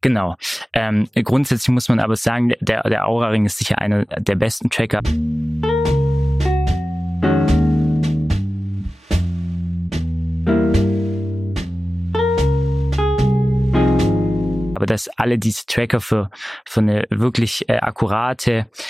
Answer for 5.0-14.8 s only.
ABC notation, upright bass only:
X:1
M:4/4
L:1/8
Q:"Swing" 1/4=74
K:Fphr
V:1 name="Upright bass" clef=bass
E,,2 D,,2 F,,2 E,,2 | =G,, z F,,2 =E,,2 G,,2 | F,,2 D,,2 C,,2 A,,,2 |]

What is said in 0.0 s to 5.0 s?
genau. Ähm, grundsätzlich muss man aber sagen, der, der Aura-Ring ist sicher einer der besten Tracker,